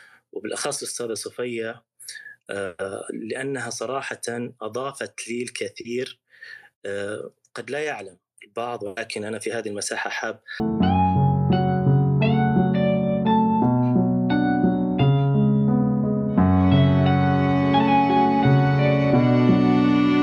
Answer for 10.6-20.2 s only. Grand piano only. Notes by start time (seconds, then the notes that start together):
Already playing: F#2 C#3 E3 A3 E4
10.80 F#2
11.15 C#3
11.50 F#3
11.86 C#3
12.21 A3
12.56 F#3
13.25 A3
13.62 B2
13.95 F#3
14.30 D4
14.63 F#3
15.00 C#3
15.34 G#3
15.68 B3
16.03 G#3
16.38 F#2
16.72 C#3
17.76 A3
18.10 F#4
18.45 C#3
19.13 B2
19.49 F#3